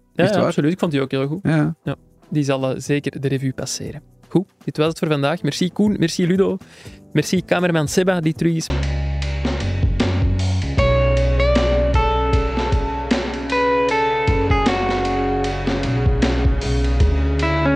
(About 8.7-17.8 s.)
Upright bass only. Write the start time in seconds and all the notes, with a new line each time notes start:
Already playing: C#2
9.61 F#1
10.00 F#2
10.62 C#2
10.78 B1
14.28 F#1
15.84 B1
16.63 B1
17.01 D2